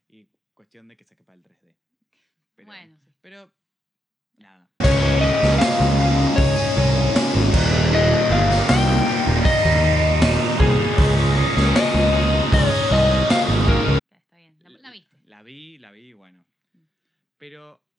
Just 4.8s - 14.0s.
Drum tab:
CC |x-------------x-|----------------|----------------|
HH |----o---o---o---|----o---o---o---|o---o---o---o---|
SD |---oo-------o---|---oo-------o---|---oo-------o---|
BD |o-------o-----o-|--------o-----o-|o-------o-----o-|